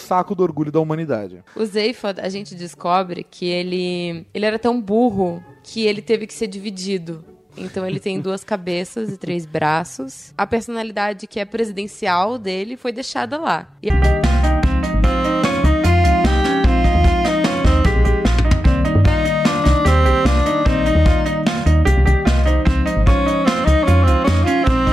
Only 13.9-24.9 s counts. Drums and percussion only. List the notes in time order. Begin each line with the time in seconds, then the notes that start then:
14.04 closed hi-hat
14.24 snare, closed hi-hat
14.44 closed hi-hat
14.63 kick, closed hi-hat
14.83 closed hi-hat
15.04 kick, closed hi-hat
15.24 closed hi-hat
15.43 snare, closed hi-hat
15.64 closed hi-hat
15.84 closed hi-hat
16.05 closed hi-hat
16.25 snare, closed hi-hat
16.44 snare, closed hi-hat
16.64 kick, closed hi-hat
16.84 kick, closed hi-hat
17.04 kick, closed hi-hat
17.25 snare, closed hi-hat
17.44 snare, closed hi-hat
17.65 kick, snare, closed hi-hat
17.84 kick, closed hi-hat
18.05 closed hi-hat
18.25 snare
18.38 mid tom
18.51 floor tom
18.65 kick, closed hi-hat
18.85 closed hi-hat
19.05 kick, closed hi-hat
19.25 closed hi-hat
19.45 snare, closed hi-hat
19.65 snare, closed hi-hat
19.86 snare, closed hi-hat
20.06 closed hi-hat
20.26 snare, closed hi-hat
20.46 closed hi-hat
20.66 kick, closed hi-hat
20.86 closed hi-hat
21.06 kick, closed hi-hat
21.26 closed hi-hat
21.46 snare, closed hi-hat
21.66 closed hi-hat
21.87 closed hi-hat
22.07 closed hi-hat
22.27 snare, closed hi-hat
22.47 closed hi-hat
22.67 kick, closed hi-hat
22.87 closed hi-hat
23.07 kick, closed hi-hat
23.28 closed hi-hat
23.47 snare, closed hi-hat
23.67 closed hi-hat
23.88 closed hi-hat
24.07 closed hi-hat
24.27 snare, closed hi-hat
24.47 closed hi-hat
24.67 kick, closed hi-hat
24.87 kick, closed hi-hat